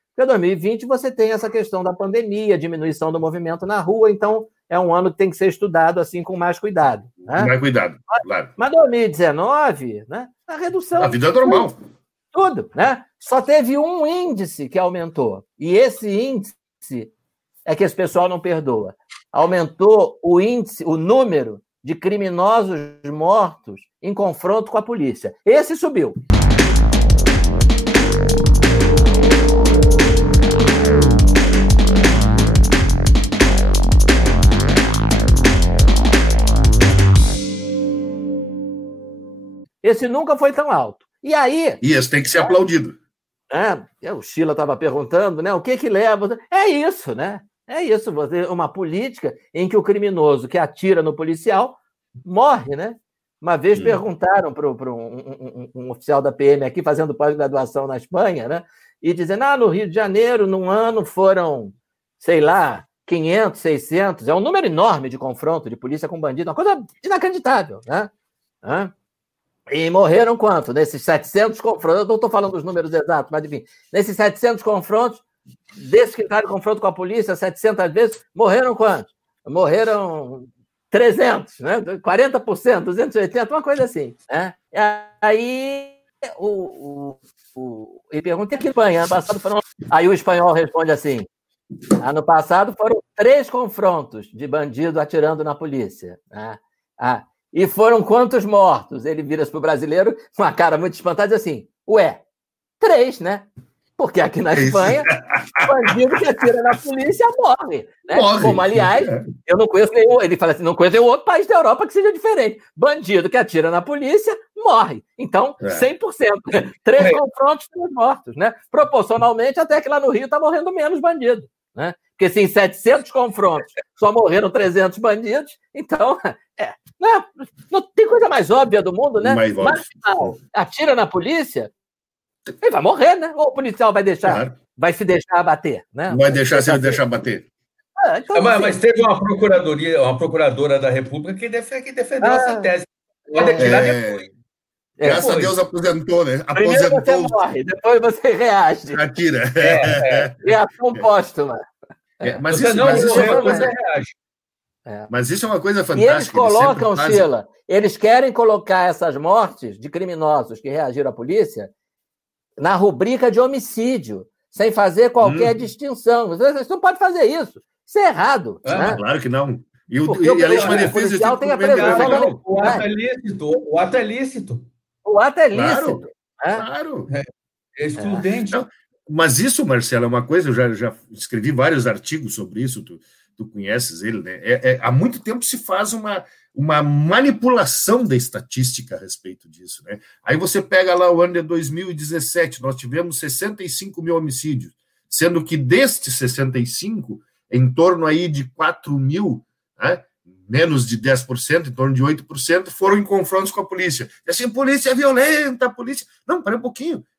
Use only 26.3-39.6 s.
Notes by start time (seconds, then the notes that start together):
Already playing: G1 G3 D4 A4 A#4, impact
26.33 snare
26.42 closed hi-hat
26.50 snare
26.59 A1, snare, closed hi-hat, shaker
26.76 closed hi-hat, shaker
26.93 snare, closed hi-hat, shaker
27.01 closed hi-hat
27.10 F1, kick, closed hi-hat
27.18 shaker
27.27 snare, closed hi-hat, shaker
27.35 kick
27.44 closed hi-hat, shaker
27.61 kick, closed hi-hat, shaker
27.70 snare
27.78 closed hi-hat
27.87 snare
27.95 G1, snare, closed hi-hat, shaker
28.12 closed hi-hat, shaker
28.29 closed hi-hat, shaker
28.38 closed hi-hat
28.46 G1, kick, closed hi-hat
28.55 shaker
28.63 A#1, snare, closed hi-hat, shaker
28.80 F1, snare, closed hi-hat, shaker
28.97 G1, kick, closed hi-hat, shaker
29.06 snare
29.14 closed hi-hat
29.23 snare
29.31 A1, snare, closed hi-hat, shaker
29.48 closed hi-hat, shaker
29.66 snare, closed hi-hat, shaker
29.74 closed hi-hat
29.83 F1, kick, closed hi-hat
29.91 shaker
30.00 snare, closed hi-hat, shaker
30.08 kick
30.17 closed hi-hat, shaker
30.34 G1, kick, closed hi-hat, shaker
30.42 snare
30.51 closed hi-hat
30.59 snare
30.68 D2, snare, closed hi-hat, shaker
30.85 closed hi-hat, shaker
31.02 closed hi-hat, shaker
31.11 closed hi-hat
31.19 G1, kick, closed hi-hat
31.28 shaker
31.36 snare, closed hi-hat, shaker
31.53 snare, closed hi-hat, shaker
31.70 G1 C5, kick, closed hi-hat, shaker
31.79 snare
31.87 closed hi-hat
31.96 snare
32.04 A1, snare, closed hi-hat, shaker
32.21 closed hi-hat, shaker
32.38 snare, closed hi-hat, shaker
32.47 closed hi-hat
32.55 F1, kick, closed hi-hat
32.64 shaker
32.73 snare, closed hi-hat, shaker
32.81 kick
32.90 closed hi-hat, shaker
33.06 kick, closed hi-hat, shaker
33.15 snare
33.24 closed hi-hat
33.32 snare
33.41 G1, snare, closed hi-hat, shaker
33.58 closed hi-hat, shaker
33.75 closed hi-hat, shaker
33.83 closed hi-hat
33.92 G1, kick, closed hi-hat
34.00 shaker
34.09 A#1, snare, closed hi-hat, shaker
34.26 F1, snare, closed hi-hat, shaker
34.43 G1, kick, closed hi-hat, shaker
34.51 snare
34.60 closed hi-hat
34.68 snare
34.77 A1, snare, closed hi-hat, shaker
34.94 closed hi-hat, shaker
35.11 snare, closed hi-hat, shaker
35.20 closed hi-hat
35.28 F1, kick, closed hi-hat
35.37 shaker
35.45 snare, closed hi-hat, shaker
35.54 kick
35.62 closed hi-hat, shaker
35.79 G1, kick, closed hi-hat, shaker
35.88 snare
35.96 A1, closed hi-hat, shaker
36.05 snare
36.13 snare, closed hi-hat, shaker
36.30 closed hi-hat, shaker
36.39 closed hi-hat
36.47 A1, closed hi-hat, shaker
36.56 closed hi-hat
36.64 kick, closed hi-hat
36.73 closed hi-hat, shaker
36.81 G2, snare, closed hi-hat, shaker
36.90 kick, shaker
36.99 snare, closed hi-hat, shaker
37.16 G1, kick, crash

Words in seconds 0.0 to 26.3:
porque 2020 você tem essa questão da pandemia, diminuição do movimento na rua, então é um ano que tem que ser estudado assim com mais cuidado. Né? Mais cuidado, claro. Mas 2019, né, a redução. A vida é normal. Tudo, tudo, né? Só teve um índice que aumentou. E esse índice é que esse pessoal não perdoa. Aumentou o índice, o número de criminosos mortos em confronto com a polícia. Esse subiu.